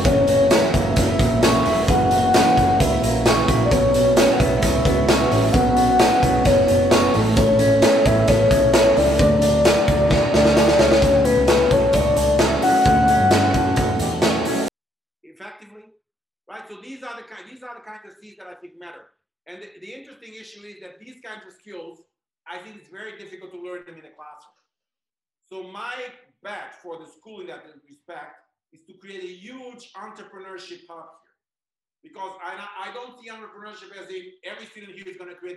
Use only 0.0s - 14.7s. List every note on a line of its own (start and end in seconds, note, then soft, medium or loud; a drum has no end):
0.00 0.50 F#1 loud
0.00 0.54 F#4 medium
0.00 tambourine soft
0.05 1.87 F#2 medium
0.05 0.49 F#2 medium
0.05 0.50 C#3 medium
0.05 0.50 E3 medium
0.05 0.51 A#3 medium
0.05 0.52 C#4 medium
0.05 0.52 F#4 medium
0.05 0.70 C#5 medium
0.05 kick loud
0.05 closed hi-hat medium
0.27 0.73 A#3 medium
0.27 closed hi-hat medium
0.27 tambourine medium
0.50 0.96 F#2 medium
0.50 0.97 C#3 medium
0.50 0.95 E3 medium
0.50 0.96 A#3 medium
0.50 0.98 C#4 medium
0.50 0.96 E4 medium
0.50 0.99 F#4 medium
0.50 snare loud
0.50 closed hi-hat loud
0.50 tambourine medium
0.73 0.93 F#1 medium
0.73 1.18 A#3 medium
0.73 1.91 E5 loud
0.73 kick medium
0.73 closed hi-hat medium
0.96 1.16 F#1 medium
0.96 1.19 E3 medium
0.96 1.20 A#3 medium
0.96 1.20 C#4 medium
0.96 1.08 D4 medium
0.96 kick medium
0.96 snare soft
0.96 closed hi-hat medium
0.96 tambourine soft
1.00 1.18 F#4 medium
1.08 1.65 E4 medium
1.19 1.58 A#1 medium
1.19 2.11 A#3 medium
1.19 1.43 A#3 medium
1.19 1.43 C#4 soft
1.19 1.42 F#4 medium
1.19 kick medium
1.19 closed hi-hat medium
1.19 tambourine medium
1.23 1.42 E3 soft
1.43 1.65 F#2 medium
1.43 1.65 C#3 medium
1.43 1.66 E3 medium
1.43 1.66 A#3 medium
1.43 1.65 C#4 medium
1.43 3.25 F#4 medium
1.43 1.64 F#4 medium
1.43 snare loud
1.43 closed hi-hat medium
1.43 tambourine loud
1.65 1.85 E1 medium
1.65 1.88 E3 soft
1.65 1.88 A#3 medium
1.65 1.88 C#4 medium
1.65 2.34 E4 medium
1.65 1.88 F#4 medium
1.65 open hi-hat medium
1.65 tambourine medium
1.88 2.43 F#1 loud
1.88 2.33 F#2 medium
1.88 3.71 F#2 medium
1.88 2.34 C#3 medium
1.88 2.34 E3 medium
1.88 2.35 A#3 medium
1.88 2.36 C#4 medium
1.88 2.37 F#4 medium
1.88 2.82 F#5 loud
1.88 kick loud
1.88 closed hi-hat medium
1.88 tambourine soft
2.11 2.57 A#3 medium
2.11 closed hi-hat medium
2.11 tambourine medium
2.34 2.80 F#2 medium
2.34 2.80 C#3 medium
2.34 2.79 E3 medium
2.34 2.80 A#3 medium
2.34 2.82 C#4 medium
2.34 2.46 D4 medium
2.34 2.83 F#4 medium
2.34 snare loud
2.34 closed hi-hat loud
2.34 tambourine medium
2.46 2.80 E4 medium
2.57 2.76 F#1 medium
2.57 3.02 A#3 medium
2.57 kick medium
2.57 closed hi-hat medium
2.57 tambourine soft
2.80 2.99 C#2 medium
2.80 3.03 E3 medium
2.80 3.03 A#3 medium
2.80 3.04 C#4 medium
2.80 2.92 D4 medium
2.80 3.03 F#4 medium
2.80 3.48 E5 loud
2.80 kick medium
2.80 closed hi-hat medium
2.92 3.48 E4 soft
3.02 3.41 A#1 medium
3.02 3.76 A#3 medium
3.02 3.26 C#4 medium
3.02 3.26 F#4 medium
3.02 closed hi-hat medium
3.02 tambourine soft
3.07 3.25 E3 soft
3.07 3.26 A#3 soft
3.25 3.48 F#2 medium
3.25 3.49 C#3 medium
3.25 3.49 E3 medium
3.25 3.49 A#3 medium
3.25 3.49 C#4 medium
3.25 5.08 F#4 medium
3.25 3.47 F#4 medium
3.25 snare loud
3.25 closed hi-hat medium
3.25 tambourine medium
3.48 3.68 A#1 medium
3.48 3.71 E3 soft
3.48 3.71 A#3 medium
3.48 3.71 C#4 medium
3.48 3.76 E4 medium
3.48 3.71 F#4 medium
3.48 kick loud
3.48 closed hi-hat medium
3.48 tambourine medium
3.65 3.73 D5 medium
3.71 4.25 B1 loud
3.71 4.15 B2 medium
3.71 5.52 B2 medium
3.71 4.16 F#3 medium
3.71 4.17 B3 medium
3.71 4.18 C#4 medium
3.71 4.18 F#4 medium
3.71 4.33 C#5 medium
3.71 kick loud
3.71 closed hi-hat medium
3.71 tambourine soft
3.94 4.39 B3 medium
3.94 closed hi-hat medium
3.94 tambourine medium
4.16 4.62 B2 medium
4.16 4.61 F#3 medium
4.16 4.63 B3 medium
4.16 4.62 C#4 medium
4.16 4.64 C#4 medium
4.16 4.64 F#4 medium
4.16 snare loud
4.16 closed hi-hat loud
4.16 tambourine medium
4.33 4.41 F#5 medium
4.39 4.59 B1 medium
4.39 4.85 B3 medium
4.39 5.54 E5 loud
4.39 kick medium
4.39 closed hi-hat medium
4.62 4.82 C#2 loud
4.62 4.85 F#3 medium
4.62 4.86 B3 medium
4.62 5.30 C#4 medium
4.62 4.86 C#4 medium
4.62 4.84 F#4 medium
4.62 kick medium
4.62 snare soft
4.62 closed hi-hat medium
4.62 tambourine soft
4.85 5.24 C#2 medium
4.85 5.76 B3 medium
4.85 5.08 B3 soft
4.85 5.09 C#4 soft
4.85 5.08 F#4 medium
4.85 kick medium
4.85 closed hi-hat medium
4.85 tambourine medium
5.08 5.31 B2 medium
5.08 5.31 F#3 medium
5.08 5.32 B3 medium
5.08 5.31 C#4 medium
5.08 6.89 F#4 medium
5.08 5.29 F#4 medium
5.08 snare loud
5.08 closed hi-hat medium
5.08 tambourine loud
5.30 5.51 A1 medium
5.30 5.98 C#4 medium
5.30 5.54 C#4 medium
5.30 5.54 F#4 medium
5.30 open hi-hat medium
5.30 tambourine medium
5.34 5.54 B3 soft
5.52 6.08 B1 loud
5.52 7.18 B2 medium
5.52 5.98 B2 medium
5.52 5.98 F#3 medium
5.52 6.00 B3 medium
5.52 6.00 C#4 medium
5.52 6.00 F#4 medium
5.52 6.47 F#5 loud
5.52 kick loud
5.52 closed hi-hat medium
5.52 tambourine soft
5.76 6.22 B3 medium
5.76 closed hi-hat medium
5.76 tambourine medium
5.99 6.45 B2 medium
5.99 6.44 F#3 medium
5.99 6.46 B3 medium
5.99 6.44 C#4 medium
5.99 6.47 C#4 medium
5.99 snare loud
5.99 closed hi-hat loud
5.99 tambourine medium
6.22 6.42 B1 medium
6.22 6.67 B3 medium
6.22 kick medium
6.22 closed hi-hat medium
6.44 6.65 F#1 loud
6.44 6.68 F#3 medium
6.44 6.69 B3 medium
6.44 7.59 C#4 medium
6.44 6.68 C#4 medium
6.44 7.14 C#5 medium
6.44 kick medium
6.44 snare soft
6.44 closed hi-hat medium
6.44 tambourine soft
6.48 6.66 F#4 medium
6.67 7.08 F#1 medium
6.67 7.39 B3 medium
6.67 6.90 B3 soft
6.67 6.91 C#4 soft
6.67 6.91 F#4 medium
6.67 closed hi-hat medium
6.67 tambourine soft
6.89 7.13 B2 medium
6.89 7.14 F#3 medium
6.89 7.14 B3 medium
6.89 7.14 C#4 medium
6.89 7.18 F#4 medium
6.89 7.13 F#4 medium
6.89 snare loud
6.89 closed hi-hat medium
6.89 tambourine loud
7.14 7.82 A1 medium
7.14 7.36 A3 medium
7.14 7.37 E4 medium
7.14 7.38 A4 medium
7.14 7.37 C#5 medium
7.14 open hi-hat medium
7.14 tambourine medium
7.36 10.86 A3 medium
7.36 7.83 A3 medium
7.36 7.82 B3 medium
7.36 7.83 E4 medium
7.36 7.84 A4 medium
7.36 8.07 C#5 loud
7.36 7.84 C#5 medium
7.36 kick loud
7.36 closed hi-hat medium
7.36 tambourine soft
7.59 8.03 C#4 medium
7.59 closed hi-hat medium
7.59 tambourine medium
7.82 8.31 A3 medium
7.82 8.26 B3 medium
7.82 8.27 E4 medium
7.82 8.29 A4 medium
7.82 8.30 C#5 medium
7.82 snare loud
7.82 closed hi-hat loud
7.82 tambourine medium
8.04 8.25 A1 medium
8.04 8.49 C#4 medium
8.04 8.30 E5 loud
8.04 kick medium
8.04 closed hi-hat medium
8.04 tambourine soft
8.28 8.48 A1 loud
8.28 8.51 B3 medium
8.28 8.95 E4 medium
8.28 8.51 E4 medium
8.28 8.51 A4 medium
8.28 8.73 C#5 loud
8.28 8.49 C#5 medium
8.28 kick medium
8.28 snare soft
8.28 closed hi-hat medium
8.50 8.90 B1 medium
8.50 9.24 C#4 medium
8.50 8.74 E4 soft
8.50 8.74 A4 soft
8.50 8.74 C#5 medium
8.50 kick medium
8.50 closed hi-hat medium
8.50 tambourine medium
8.73 8.97 A3 medium
8.73 8.97 B3 medium
8.73 8.97 E4 medium
8.73 8.97 A4 medium
8.73 9.24 B4 medium
8.73 8.99 C#5 loud
8.73 8.95 C#5 medium
8.73 snare loud
8.73 closed hi-hat medium
8.73 tambourine medium
8.95 9.16 C#2 medium
8.95 9.08 D4 medium
8.95 9.20 E4 soft
8.95 9.20 A4 medium
8.95 9.19 C#5 soft
8.95 10.33 D5 loud
8.95 open hi-hat medium
8.95 tambourine medium
9.08 9.24 E4 soft
9.19 9.74 D2 loud
9.19 9.65 D3 medium
9.19 11.27 D3 medium
9.19 9.65 F#3 medium
9.19 9.66 A3 medium
9.19 9.66 D4 medium
9.19 9.66 F#4 medium
9.19 9.67 D5 medium
9.19 kick loud
9.19 closed hi-hat medium
9.19 tambourine soft
9.42 9.88 D4 medium
9.42 closed hi-hat medium
9.42 tambourine medium
9.65 10.57 D3 medium
9.65 10.58 F#3 medium
9.65 10.10 A3 medium
9.65 10.12 D4 loud
9.65 10.11 F#4 medium
9.65 10.13 F#4 medium
9.65 10.14 D5 loud
9.65 snare loud
9.65 closed hi-hat loud
9.65 tambourine medium
9.88 10.17 D2 loud
9.88 10.34 D4 medium
9.88 kick medium
9.88 closed hi-hat medium
9.88 tambourine soft
10.11 10.34 A3 medium
10.11 10.35 D4 medium
10.11 10.79 F#4 medium
10.11 10.34 F#4 medium
10.11 kick medium
10.11 snare medium
10.11 tambourine soft
10.15 10.33 D5 medium
10.34 10.73 D2 medium
10.34 10.57 A3 medium
10.34 11.24 D4 medium
10.34 10.58 D4 soft
10.34 10.58 F#4 medium
10.34 10.80 D5 medium
10.34 10.57 D5 medium
10.34 snare medium
10.34 tambourine soft
10.45 snare medium
10.57 10.80 D3 medium
10.57 10.80 F#3 medium
10.57 10.81 A3 medium
10.57 10.80 D4 medium
10.57 10.79 F#4 medium
10.57 11.70 A4 medium
10.57 10.77 D5 medium
10.57 snare medium
10.57 tambourine medium
10.68 snare medium
10.78 10.99 C#2 medium
10.78 11.02 A3 soft
10.78 11.03 D4 medium
10.78 11.47 F#4 medium
10.78 11.03 F#4 medium
10.78 11.26 C#5 loud
10.78 11.02 D5 medium
10.78 snare loud
10.78 tambourine medium
10.92 snare loud
11.02 11.32 D2 medium
11.02 11.47 D3 medium
11.02 11.49 A3 medium
11.02 11.50 C#4 medium
11.02 11.49 F#4 medium
11.02 kick loud
11.02 closed hi-hat medium
11.24 12.62 C#4 medium
11.24 11.48 B4 medium
11.24 closed hi-hat medium
11.36 11.66 C#2 medium
11.48 11.71 D3 medium
11.48 11.72 A3 medium
11.48 11.70 C#4 medium
11.48 11.92 F#4 medium
11.48 11.68 F#4 medium
11.48 11.73 B4 medium
11.48 snare loud
11.48 closed hi-hat medium
11.70 11.90 B1 medium
11.70 11.92 A3 soft
11.70 11.94 C#4 soft
11.70 11.93 F#4 soft
11.70 12.16 A4 medium
11.70 11.94 C#5 medium
11.70 kick medium
11.70 closed hi-hat medium
11.93 12.13 C#2 medium
11.93 12.39 D3 medium
11.93 12.40 A3 medium
11.93 12.39 F#4 medium
11.93 12.41 F#4 medium
11.93 12.42 D5 loud
11.93 kick medium
11.93 closed hi-hat medium
12.16 12.55 C#2 medium
12.16 13.56 A4 medium
12.16 closed hi-hat medium
12.39 12.63 D3 medium
12.39 12.63 A3 soft
12.39 12.61 C#4 medium
12.39 13.31 F#4 medium
12.39 12.63 E5 loud
12.39 snare loud
12.39 closed hi-hat medium
12.43 12.60 F#4 medium
12.61 12.86 A3 soft
12.61 12.86 C#4 soft
12.61 13.08 C#4 medium
12.61 12.85 F#4 medium
12.61 13.96 F#5 loud
12.61 open hi-hat medium
12.85 13.15 D2 medium
12.85 13.30 D3 medium
12.85 14.68 D3 medium
12.85 13.32 A3 medium
12.85 13.33 C#4 medium
12.85 13.33 F#4 medium
12.85 kick loud
12.85 closed hi-hat medium
13.08 14.46 C#4 medium
13.08 closed hi-hat medium
13.19 13.49 G2 medium
13.31 13.54 D3 medium
13.31 13.55 A3 medium
13.31 13.55 C#4 medium
13.31 13.44 E4 medium
13.31 snare loud
13.31 closed hi-hat medium
13.35 13.53 F#4 medium
13.44 13.78 F#4 soft
13.54 13.74 F#2 medium
13.54 13.78 A3 soft
13.54 13.78 C#4 medium
13.54 13.77 F#4 medium
13.54 14.01 A4 medium
13.54 kick medium
13.54 closed hi-hat medium
13.76 13.96 F#2 medium
13.76 14.21 D3 medium
13.76 14.23 A3 medium
13.76 14.24 C#4 medium
13.76 14.22 F#4 medium
13.76 kick medium
13.76 closed hi-hat medium
13.81 14.25 F#4 medium
13.99 14.38 E2 medium
13.99 14.12 G4 medium
13.99 closed hi-hat medium
14.12 14.68 A4 medium
14.22 14.46 D3 medium
14.22 14.46 A3 medium
14.22 14.46 C#4 medium
14.22 14.68 F#4 medium
14.22 14.44 F#4 medium
14.22 snare loud
14.22 closed hi-hat medium
14.45 14.67 A3 soft
14.45 14.68 C#4 medium
14.45 14.68 F#4 medium
14.45 open hi-hat medium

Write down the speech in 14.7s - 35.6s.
effectively, right? So these are the kind, these are the kinds of C's that I think matter. And the, the interesting issue is that these kinds of skills, I think it's very difficult to learn them in a classroom. So my bet for the school in that respect is to create a huge entrepreneurship hub here. Because I, I don't see entrepreneurship as in every student here is going to create